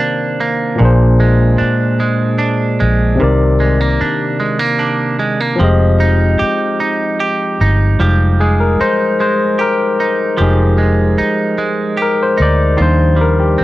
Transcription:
Already playing: C3 D#3 A#3 D4 C5
0.00 D4
0.40 A#3
0.76 A#2 A#3
0.80 A#1 D4 G#4
0.85 C5
1.20 G#3
1.58 D4, muted fingered electric bass stroke
2.00 G#3
2.38 D4
2.80 A#1 G#3
3.15 C3 C4
3.19 C2 C3 D#3 A#4
3.23 D5
3.60 G#3
3.81 A#3
4.01 D4, muted fingered electric bass stroke
4.40 G#3
4.59 A#3
4.79 D4
5.19 G#3
5.40 A#3
5.56 F3 C4
5.60 F1 G#3 G4 D#5
6.00 D#4
6.39 G4, muted fingered electric bass stroke
6.80 D#4
7.20 G4
7.61 G1 D#4
7.99 F1 F3 G3 G#3 D#4 G4
8.40 G#3 G#4
8.60 A#4
8.81 D#4 C5, muted fingered electric bass stroke
9.20 G#3 C5
9.59 G4 A#4
10.00 D#4
10.37 F1 F3 G#3 G4
10.42 D#4 G#4
10.78 G#3
11.18 D#4, muted fingered electric bass stroke
11.58 G#3
11.97 G4
12.02 A#4
12.23 C5
12.38 D2 D#4
12.42 D5
12.77 D#2 D#3 F3 G3 D4 F4
12.82 C5
13.16 G3
13.21 A#4
13.40 G4
13.58 C4

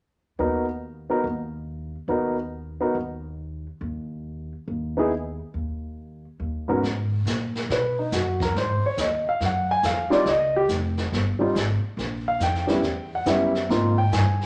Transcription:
0.39 D#2 B3 D#4 F#4 A#4
1.10 B3 D#4 F#4 A#4
1.24 D#2
2.08 D#2 B3 D#4 F#4 A#4
2.81 B3 D#4 F#4 A#4
2.95 D#2
3.81 D#2
4.68 D#2
4.97 B3 D#4 E4 G#4
5.54 D#2
6.40 D#2
6.68 G#2 B3 C#4 F#4 A#4
6.83 G#2, brush sweep, kick, snare
7.26 A#2, kick, snare, hi-hat pedal
7.55 snare
7.69 B2 B4, brush sweep, kick, snare
7.99 D#4
8.12 F#2 F#4, kick, snare, hi-hat pedal
8.40 A#4, kick, snare
8.55 G#2 C5, brush sweep, kick, snare
8.83 C#5, muted upright bass stroke
8.97 D#2 D#5, kick, snare, hi-hat pedal
9.26 F5, muted upright bass stroke
9.40 F#2, brush sweep, kick, snare
9.46 F#5
9.71 G#5
9.83 F2 F5, kick, snare, hi-hat pedal
10.10 G3 C4 D#4 F4 D5, muted upright bass stroke, snare
10.26 C#2 D#5, brush sweep, kick, snare
10.56 G4
10.69 F1, kick, snare, hi-hat pedal
10.97 snare
11.12 G1, brush sweep, kick, snare
11.39 G3 C4 D#4 F4, muted upright bass stroke
11.55 G#1, kick, snare, hi-hat pedal
11.81 muted upright bass stroke
11.97 A#1, brush sweep, kick, snare
12.28 F5
12.40 F2 G5, kick, snare, hi-hat pedal
12.55 snare
12.67 G3 B3 C#4 E4, snare
12.82 E2, brush sweep, kick, snare
13.15 F#5
13.26 F#2 G3 B3 C#4 E4 E5, kick, snare, hi-hat pedal
13.55 snare
13.69 G#2 A#3 C4 D#4 F4, brush sweep, kick, snare
13.98 G5
14.12 G2 G#5, kick, snare, hi-hat pedal
14.41 snare

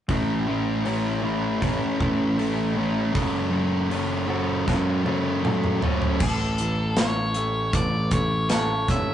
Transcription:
0.09 A1 A2 A3 C#4 E4 A4, kick, open hi-hat
0.47 A3 C#4 E4 A4
0.85 A3 C#4 E4 A4, open hi-hat
1.23 A3 C#4 E4 A4
1.62 A1 A3 C#4 E4 A4, kick, open hi-hat
2.00 A1 E3 A3 C#4 E4 A4, kick
2.38 A3 C#4 E4 A4, open hi-hat
2.76 A3 C#4 E4 A4
3.13 F#1 F#2 F#3 C#4 F#4 A4, kick, open hi-hat
3.51 F#3 C#4 F#4 A4
3.90 F#3 C#4 F#4 A4, open hi-hat
4.27 F#3 C#4 F#4 A4
4.66 F#2 F#3 C#4 F#4 A4, kick, snare
5.04 F#3 C#4 F#4 A4, high tom
5.43 F#3 A3 C#4 F#4 A4, mid tom
5.64 mid tom
5.82 F#3 C#4 F#4 A4, floor tom
6.02 floor tom
6.20 A1 A2 A4, kick, crash
6.58 E3, closed hi-hat
6.97 E3 C#5, snare, closed hi-hat
7.34 A3, closed hi-hat
7.73 A1 E3 D5, kick, closed hi-hat
8.11 A1 A3 C#5, kick, closed hi-hat
8.50 A4 C#5, snare, closed hi-hat
8.88 G#1 C#4 E5, kick, snare, closed hi-hat

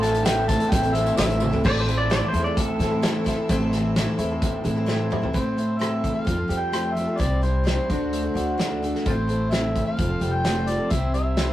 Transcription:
Already playing: A1 A2 E3 A3 C4 E4 A4 C5 E5 A5 E6
0.00 A3 C4 E4 A5, snare, closed hi-hat
0.14 A3 C4 E4 A4, closed hi-hat
0.23 A2 E3 A3 C4 E4 G5, snare, closed hi-hat, tambourine
0.46 A3 C4 E4 A5, kick, closed hi-hat, tambourine
0.50 E4 A4
0.60 A3 C4 E4 A4, closed hi-hat
0.69 A1 E3 A3 C4 E4 G5, kick, closed hi-hat, tambourine
0.83 A3 C4 E4 A4, closed hi-hat, tambourine
0.93 A2 E3 A3 C4 E4 A4 E5, closed hi-hat, tambourine
1.06 A3 C4 E4 A4, closed hi-hat, tambourine
1.17 A1 A2 E3 A3 C4 E4 A4 E5, snare, closed hi-hat, tambourine
1.30 closed hi-hat
1.40 A3 C4 E4 A4, high tom, tambourine
1.51 A3 C4 E4 A4, floor tom, tambourine
1.64 A1 A2 E3 A3 C4 E4 A4 C5 D5 E5 A5 E6, kick, crash
1.80 C5
1.86 E3 A3 C4 E4 A4, closed hi-hat
1.98 D5
2.10 A2 E3 A3 C4 E4 A4 D5, snare, closed hi-hat
2.28 C5
2.33 E2 A3 C4 E4 A4, closed hi-hat
2.44 A3 C4 E4 A4 D5
2.57 C4 A4, kick, closed hi-hat
2.79 A2 E3 A3 C4 E4 A4, snare, closed hi-hat
2.90 A3 C4 E4 A4
3.02 A2 E3 A3 C4 E4 A4, snare, closed hi-hat
3.25 A3 C4 E4 A4, kick, snare, closed hi-hat
3.36 A3 C4 E4 A4
3.49 A1 A2 E3 A3 C4 E4 A4, kick, closed hi-hat
3.72 E3 A3 C4 E4 A4, snare, closed hi-hat
3.96 A2 E3 A3 C4 E4 A4, snare, closed hi-hat
4.18 E2 A3 C4 E4 A4, closed hi-hat
4.30 A3 C4 E4 A4
4.42 C4, kick, closed hi-hat
4.64 A2 E3 A3 C4 E4 A4, closed hi-hat
4.75 A3 C4 E4 A4
4.86 A2 E3 A3 C4 E4 A4, snare
5.10 A3 C4 E4 A4, mid tom
5.22 A3 C4 E4 A4, floor tom
5.33 A2 E3 A3 C4 E4 A4 C5, kick, closed hi-hat
5.57 A3 C4 E4 A4, closed hi-hat
5.79 A2 E3 A3 C4 E4 A4 E5, cross-stick, closed hi-hat
6.03 E3, kick, closed hi-hat
6.14 A3 C4 E4 A4 F5
6.25 F2 F3 G3 C4 F4 A4, kick, closed hi-hat
6.37 C4 F4 A4
6.48 F2 G3 C4 F4 G4 A4, closed hi-hat
6.59 G5
6.72 F3 G3 A3 C4 F4 A4, cross-stick, closed hi-hat
6.93 F3 G3 C4 E5, closed hi-hat
6.98 F4 A4
7.07 C4 F4 A4
7.18 C2 C3 E3 G3 C4 E4 C5 D5, kick, closed hi-hat
7.42 G3 C4 E4 C5, closed hi-hat
7.64 C3 E3 G3 C4 E4 C5, snare, closed hi-hat
7.90 D2 D3 A3 D4 F#4 A4, kick, closed hi-hat
8.13 A3, closed hi-hat
8.23 D4 F#4 A4
8.34 D2 A3 D4 F#4 A4, closed hi-hat
8.58 D3 A3 D4 F#4 A4, snare, closed hi-hat
8.82 D3 A3 D4 F#4 A4, closed hi-hat
8.95 D4 F#4 A4, snare
9.05 A1 A2 E3 A3 C4 E4 F4 A4 C5, kick, closed hi-hat
9.28 A3 C4 E4 A4, closed hi-hat
9.51 A2 E3 A3 C4 E4 A4 E5, snare, closed hi-hat
9.76 E3, kick, closed hi-hat
9.85 A3 C4 E4 A4 F5
9.97 F1 F3 G3 C4 F4 A4, kick, closed hi-hat
10.08 C4 F4 A4
10.20 F1 G3 C4 F4 G4 A4, closed hi-hat
10.33 G5
10.44 F3 G3 A3 C4 F4 A4, snare, closed hi-hat
10.66 F3 G3 C4 F4 A4 D5, closed hi-hat
10.78 C4 F4 A4
10.90 C2 C3 E3 G3 C4 E4 C5 E5, kick, closed hi-hat
11.14 G3 C4 E4 C5 E5, closed hi-hat
11.36 C3 E3 G3 C4 E4 C5, snare, closed hi-hat

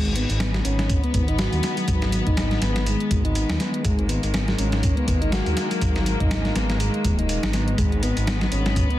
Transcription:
Already playing: G#1 D#3 G#3 B3
0.05 closed hi-hat
0.16 B3, closed hi-hat
0.30 G#1, closed hi-hat
0.40 B3, snare, closed hi-hat
0.54 F#3, snare, closed hi-hat
0.65 G#1 C#4, closed hi-hat
0.79 snare, closed hi-hat
0.89 kick, closed hi-hat
1.04 B3, closed hi-hat
1.14 G#1 B3, kick, closed hi-hat
1.28 D#4, closed hi-hat
1.39 F#4, snare, closed hi-hat
1.53 D#2, closed hi-hat
1.63 snare, closed hi-hat
1.77 F#3, closed hi-hat
1.88 G#1, kick, closed hi-hat
2.02 snare, closed hi-hat
2.12 closed hi-hat
2.27 G#1 D#4, kick, closed hi-hat
2.37 snare, closed hi-hat
2.51 snare, closed hi-hat
2.62 G#1 B3, snare, closed hi-hat
2.76 snare, closed hi-hat
2.86 G#3, closed hi-hat
3.00 closed hi-hat
3.11 G#1, kick, closed hi-hat
3.25 D#4, closed hi-hat
3.35 closed hi-hat
3.49 D#2, snare, closed hi-hat
3.60 B3, snare, closed hi-hat
3.74 closed hi-hat
3.85 G#1 G#3 A#3, kick, closed hi-hat
3.99 closed hi-hat
4.09 B3, closed hi-hat
4.23 G#1, closed hi-hat
4.34 B3, snare, closed hi-hat
4.48 F#3, snare, closed hi-hat
4.58 G#1 C#4, closed hi-hat
4.72 snare, closed hi-hat
4.83 kick, closed hi-hat
4.97 B3, closed hi-hat
5.08 G#1 B3, kick, closed hi-hat
5.22 D#4, closed hi-hat
5.32 F#4, snare, closed hi-hat
5.46 D#2, closed hi-hat
5.57 snare, closed hi-hat
5.71 F#3, closed hi-hat
5.82 G#1, kick, closed hi-hat
5.96 snare, closed hi-hat
6.06 closed hi-hat
6.20 G#1 D#4, kick, closed hi-hat
6.31 snare, closed hi-hat
6.45 snare, closed hi-hat
6.55 G#1 B3, snare, closed hi-hat
6.70 snare, closed hi-hat
6.80 G#3, closed hi-hat
6.94 closed hi-hat
7.05 D#1, kick, closed hi-hat
7.19 D#4, closed hi-hat
7.29 closed hi-hat
7.43 G#1, snare, closed hi-hat
7.53 B3, snare, closed hi-hat
7.68 closed hi-hat
7.78 G#1 G#3 B3, kick, closed hi-hat
7.92 closed hi-hat
8.03 B3, closed hi-hat
8.17 G#1, closed hi-hat
8.27 B3, snare, closed hi-hat
8.41 F#3, snare, closed hi-hat
8.52 G#1 C#4, closed hi-hat
8.66 snare, closed hi-hat
8.76 kick, closed hi-hat
8.90 B3, closed hi-hat

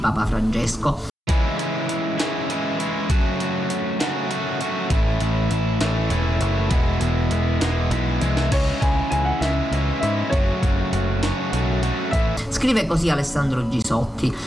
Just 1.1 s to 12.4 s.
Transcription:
1.28 C#3 E3 G#3 C#4 E4, kick, closed hi-hat
1.58 G#3 C#4 E4, closed hi-hat
1.89 closed hi-hat
2.18 C#3 E3 G#3 C#4 E4, snare, closed hi-hat
2.50 E3 G#3 C#4 E4, closed hi-hat
2.78 G#3 C#4 E4, closed hi-hat
3.09 F#2 C#3 F#3 A3 C#4 F#4, kick, closed hi-hat
3.40 F#3 A3 C#4 F#4, closed hi-hat
3.70 closed hi-hat
3.99 F#2 C#3 F#3 A3 C#4 F#4, snare, closed hi-hat
4.29 F#3 A3 C#4 F#4, closed hi-hat
4.60 F#3 A3 C#4 F#4, closed hi-hat
4.90 A1 A2 E3 A3 C#4 E4, kick, closed hi-hat
5.20 A1 A3 C#4 E4, closed hi-hat
5.50 A1, closed hi-hat
5.80 A1 A2 E3 A3 C#4 E4, snare, closed hi-hat
6.10 E1 E3 A3 C#4 E4, closed hi-hat
6.41 F#1 A3 C#4 E4, closed hi-hat
6.70 E1 E2 B2 E3 G#3 B3 E4, kick, closed hi-hat
6.99 E1 E3 G#3 B3 E4, closed hi-hat
7.30 E1, closed hi-hat
7.61 E1 E2 B2 E3 G#3 B3 E4, snare, closed hi-hat
7.91 B1 E3 G#3 B3 E4, closed hi-hat
8.21 C2 E3 G#3 B3 E4, closed hi-hat, high tom
8.37 snare
8.52 C#2 C#3 E3 G#3 C#4 E4 C#5, kick, closed hi-hat, crash
8.80 C#2 G#3 C#4 E4 G#5, kick, closed hi-hat
9.10 C#2 G#5, closed hi-hat
9.25 F#5
9.40 C#2 E3 G#3 C#4 E4 E5, snare, closed hi-hat
9.44 C#3
9.71 C#2 E3 G#3 C#4 E4, closed hi-hat
9.99 G#2 E4 E5, closed hi-hat
10.04 G#3 C#4
10.30 F#1 F#2 C#3 F#3 A3 C#4 C#5, kick, closed hi-hat
10.35 F#4
10.63 F#1 F#3 A3 C#4 F#4, kick, closed hi-hat
10.93 F#1, closed hi-hat
11.23 F#2 C#3 F#3 A3 C#4 F#4, snare, closed hi-hat
11.52 B1 F#3 A3 C#4 F#4, closed hi-hat
11.83 F#3 A3 C#4 F#4, closed hi-hat
12.11 A1 A2 E3 A3 C#4 E5, kick, closed hi-hat
12.15 E4

